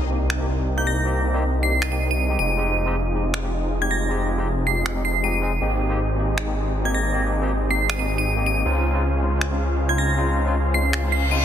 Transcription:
Already playing: C2 C4 D#4 G4 A#4 D#5, sub drop
0.10 A#3 C4 D#4 G4
0.30 finger snap
0.39 A#3 C4 D#4 G4
0.77 A#3 C4 D#4 G4 G6
0.87 A#6
1.05 A#3 C4 D#4 G4
1.34 A#3 C4 D#4 G4
1.62 A#3 C4 D#4 G4 C7
1.82 D#7, finger snap
1.91 A#3 C4 D#4 G4 D#7
2.11 D#7
2.29 G#3 C4 D#4 G4
2.39 F1 C4 D#4 F4 G#4 D#5 D#7
2.57 G#3 C4 D#4 G4
2.86 G#3 C4 D#4 G4
3.14 G#3 C4 D#4 G4
3.34 finger snap
3.43 G#3 C4 D#4 G4
3.81 G#3 C4 D#4 G4 G#6
3.91 A#6
4.09 G#3 C4 D#4 G4
4.38 G#3 C4 D#4 G4
4.66 G#3 C4 D#4 G4 C7
4.86 finger snap
4.95 G#3 C4 D#4 G4
5.05 C7
5.23 G#3 C4 D#4 G4 D#7
5.42 G#3 C4 D#4 G#4
5.61 G#1 A#3 C4 D#4 G4 G#4 D#5
5.89 A#3 C4 D#4 G4
6.18 A#3 C4 D#4 G4
6.38 finger snap
6.46 A#3 C4 D#4 G4
6.84 A#3 C4 D#4 G4 G#6
6.94 A#6
7.13 A#3 C4 D#4 G4
7.41 A#3 C4 D#4 G4
7.70 A#3 C4 D#4 G4 C7
7.90 D#7, finger snap
7.98 A#3 C4 D#4 G4 D#7
8.18 D#7
8.36 A#3 C4 D#4 G4
8.46 D#7
8.64 C#2 G#3 C4 C#4 D#4 F4 G#4 C5 F5
8.93 G#3 C4 D#4 F4
9.21 G#3 C4 D#4 F4
9.41 finger snap
9.50 G#3 C4 D#4 F4
9.88 G#3 C4 D#4 F4 G#6
9.98 A#6
10.16 G#3 C4 D#4 F4
10.45 G#3 C4 D#4 F4
10.73 G#3 C4 D#4 F4 C7
10.93 finger snap, reverse cymbal
11.02 G#3 C4 D#4 F4
11.12 C7
11.30 G#3 C4 D#4 F4 D#7

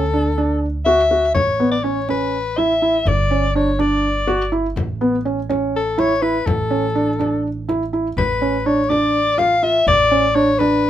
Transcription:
Already playing: D2 A4
0.14 D4
0.38 D4
0.85 F#4 E5
1.11 F#4
1.34 A1 C#5, frame drum
1.60 B3
1.72 D5
1.84 C#4 C#5
2.09 C#4 B4, frame drum
2.58 E4 E5, frame drum
2.82 E4
3.06 G1 D5, frame drum
3.31 C#4
3.55 D4 C#5
3.79 D4 D5, frame drum
4.27 F#4, frame drum
4.52 E4
4.76 A1, frame drum
5.01 B3
5.25 C#4
5.49 C#4, frame drum
5.76 A4
5.98 E4 C#5, frame drum
6.22 E4 B4
6.46 A1 A4, frame drum
6.71 C#4
6.95 D4
7.19 D4, frame drum
7.69 E4, frame drum
7.93 E4
8.17 A1 B4, frame drum
8.42 C#4
8.66 D4 C#5, frame drum
8.90 D4 D5, frame drum
9.38 F4 F5, frame drum
9.63 F4 E5
9.87 A1 D5, frame drum
10.11 C#4, frame drum
10.35 D4 C#5, frame drum
10.59 D4 B4, frame drum

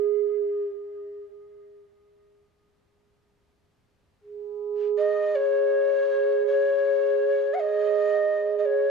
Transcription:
Already playing: G#4
4.20 G#4
4.98 D#5
5.36 C#5
6.47 C#5
7.54 F#5
7.60 D#5
8.58 D#5
8.66 C#5

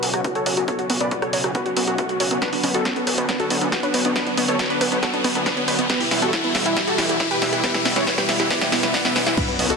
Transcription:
Already playing: B2 C#3 F#3 C#4 F#4, riser
0.03 F#1 F#4, open hi-hat
0.14 F#2 F#4, cross-stick, closed hi-hat
0.24 F#4 B4, kick, closed hi-hat
0.35 A4 C#5 F#5, closed hi-hat
0.46 F#1 F#4 C#5, open hi-hat
0.57 F#1 F#4, closed hi-hat
0.68 B3 A4 C#5, kick, closed hi-hat
0.79 F#4, closed hi-hat
0.90 F#1 B3 F#4, open hi-hat
1.00 F#1 B3 B4 D5, closed hi-hat
1.11 F#4 B4, kick, closed hi-hat
1.22 A4 C#5 F#5, cross-stick, closed hi-hat
1.33 F#2 F#4 C#5, open hi-hat
1.44 F#1 F#4, cross-stick, closed hi-hat
1.55 B3 F#4 B4, kick, closed hi-hat
1.66 F#4, closed hi-hat
1.77 F#1 B3 F#4, open hi-hat
1.87 F#1 F#4, closed hi-hat
1.98 A3 F#4 B4, kick, closed hi-hat
2.09 F#4 F#5, closed hi-hat
2.20 F#1 F#4 C#5, open hi-hat
2.31 F#1 B3 F#4, closed hi-hat
2.42 D3 B3 D4 F#4 B4, kick, snare, closed hi-hat
2.53 B3 D4, open hi-hat
2.64 B1 B3 C#4, open hi-hat
2.74 B1 B3 F#4 A4, closed hi-hat
2.85 B3 C#4, kick, snare, closed hi-hat
2.96 B3, closed hi-hat
3.07 F#1 B4, open hi-hat
3.18 B1 B3 B4, closed hi-hat
3.29 B3 D4, kick, snare, closed hi-hat
3.40 D4 F#4 A4, closed hi-hat
3.50 B1 B3 D4, open hi-hat
3.61 F#1 B3 D4, closed hi-hat
3.72 B3 F#4, kick, snare, closed hi-hat
3.83 D4 B4 C#5, closed hi-hat
3.94 B1 B3 B4, open hi-hat
4.05 B1 B3 D4, closed hi-hat
4.16 B3 D4 B4, kick, snare, closed hi-hat
4.27 B3 D4, closed hi-hat
4.37 B1 B3, open hi-hat
4.48 B1 B3 A4 C#5, closed hi-hat
4.59 B3 F#4, kick, snare, closed hi-hat
4.70 D4 B4 C#5, closed hi-hat
4.81 F#1 B3 B4, open hi-hat
4.92 B1 B3 D4, closed hi-hat
5.03 B3 F#4 A4, kick, snare, closed hi-hat
5.13 B3 D4, closed hi-hat
5.24 B1 B3, open hi-hat
5.35 F#1 B3 D4, closed hi-hat
5.46 D4 F#4 B4, kick, snare, closed hi-hat
5.57 B3 C#5, closed hi-hat
5.68 B1 B3 B4, open hi-hat
5.78 B1 B3, closed hi-hat
5.89 B2 E3 G3 B3 E4 G4 B4, kick, snare, closed hi-hat
6.00 E4 G4, open hi-hat
6.11 E2 E4, snare, open hi-hat
6.22 E2 B3 F#4 A4, closed hi-hat
6.33 E4, kick, snare, closed hi-hat
6.44 B3 E4, closed hi-hat
6.55 E1 E5, snare, open hi-hat
6.66 E2 E4 E5, closed hi-hat
6.76 E4 G4, kick, snare, closed hi-hat
6.87 F#4 G4 A4, closed hi-hat
6.98 E2 E4 G4, snare, open hi-hat
7.09 E1 E4 G4, closed hi-hat
7.20 E4 B4, kick, snare, closed hi-hat
7.31 G4 B4 G5, closed hi-hat
7.42 E2 E4 E5, snare, open hi-hat
7.53 E2 E4 G4, closed hi-hat
7.63 B3 G4 B4, kick, snare, closed hi-hat
7.74 E4 G4, snare, closed hi-hat
7.85 E2 B3 E4, snare, open hi-hat
7.96 E2 B3 E4 C#5, snare, closed hi-hat
8.07 E4 B4, kick, snare, closed hi-hat
8.18 G4 B4 G5, snare, closed hi-hat
8.29 E1 E4 E5, snare, open hi-hat
8.39 E2 E4 G4, snare, closed hi-hat
8.50 B3 B4 D5, kick, snare, closed hi-hat, swell
8.61 E4 G4, snare, closed hi-hat
8.72 E2 B3 E4, snare, open hi-hat
8.83 E4 B4, snare, closed hi-hat
8.94 B3 D5 F#5, kick, snare, open hi-hat
9.05 B3 E4, snare, closed hi-hat
9.16 E2 E4 B4, snare, open hi-hat
9.26 E2 E4 E5, snare, closed hi-hat
9.37 D3 F#3 B3 C#4 D4 F#4 B4, kick, closed hi-hat, crash, sub drop
9.48 B3, closed hi-hat
9.59 B1 B3, open hi-hat
9.70 B1 F#4 A4, closed hi-hat

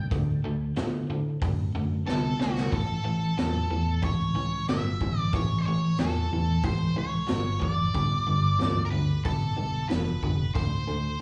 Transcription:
0.11 D2 D3 A3, kick, open hi-hat
0.44 D2 D3 A3
0.76 A2 D3 B3, snare, open hi-hat
1.09 A2 D3 A3
1.42 F#2 D3 A3, kick, open hi-hat
1.75 F#2 D3 A3
2.07 C2 D3 B3 A4, snare
2.40 C2 D3 A3 F#4, snare
2.57 snare
2.72 A1 A2 E3 A4, kick, open hi-hat
3.05 A1 A2 E3
3.38 E2 A2 F#3, snare, open hi-hat
3.70 E2 A2 E3
4.02 A2 E3 C#5, kick, open hi-hat
4.35 C#2 A2 E3
4.68 G1 A2 F#3 E5, snare, open hi-hat
5.01 G1 A2 E3, kick
5.20 D5
5.33 A1 A2 E3 C#5, kick, open hi-hat
5.59 C5
5.66 A1 A2 E3 C#5
5.98 E2 A2 F#3 A4, snare, open hi-hat
6.32 E2 A2 E3
6.63 A2 E3 C5, kick, open hi-hat
6.96 C#2 A2 E3 C#5
7.28 G1 A2 F#3, snare, open hi-hat
7.60 F#1 A2 E3 D5, kick
7.94 G1 G2 D3, kick, open hi-hat
8.27 G1 G2 D3
8.59 D2 G2 E3, snare, open hi-hat
8.85 A#4
8.91 D2 G2 D3 B4
9.25 B1 G2 D3 A4, kick, open hi-hat
9.57 B1 G2 D3
9.89 F1 G2 E3 B4, snare, open hi-hat
10.23 F1 G2 D3, kick
10.55 D2 D3 A3 C5, kick, open hi-hat
10.88 D2 D3 A3

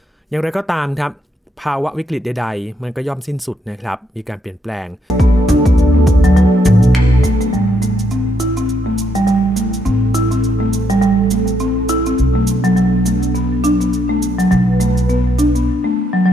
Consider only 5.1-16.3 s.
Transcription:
Already playing: F#3 B3 D4 A4
5.20 B3, kick, shaker
5.48 D2 D4, shaker
5.66 B3, kick, shaker
5.78 shaker
5.95 A3
6.07 kick, shaker
6.24 F#3, shaker
6.36 F#3, shaker
6.65 A1 F#3, shaker
6.83 B1, shaker
6.95 B3, finger snap, shaker
7.23 A3, kick, shaker
7.41 A3, shaker
7.52 A1 G3 C4 E4 A4, shaker
7.82 A3, shaker
7.99 shaker
8.11 C4, shaker
8.40 E4, shaker
8.57 C4, shaker
8.69 shaker
8.86 A3
8.98 shaker
9.15 G3, shaker
9.27 G3, shaker
9.56 A3, shaker
9.73 shaker
9.85 A1 C4, shaker
10.14 E4, shaker
10.31 C4, shaker
10.44 shaker
10.60 A3
10.73 shaker
10.90 G3, shaker
11.02 G3, shaker
11.31 A3, shaker
11.47 shaker
11.60 C4, shaker
11.89 E4, shaker
12.06 C4, shaker
12.18 B1 F#3 B3 D4, shaker
12.35 A3
12.47 shaker
12.64 F#3, shaker
12.76 F#3, shaker
13.06 A3, shaker
13.23 shaker
13.35 B3, shaker
13.64 D4, shaker
13.80 B3, shaker
13.93 shaker
14.09 A3
14.22 shaker
14.38 F#3, shaker
14.51 B1 F#3 B4, shaker
14.80 A3, shaker
14.97 shaker
15.09 B3, shaker
15.39 D4, shaker
15.55 B3, shaker
15.84 A3
16.13 F#3
16.26 F#3

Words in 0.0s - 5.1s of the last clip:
อย่างไรก็ตามครับภาวะวิกฤตใดๆ มันก็ย่อมสิ้นสุดนะครับ มีการเปลี่ยนแปลง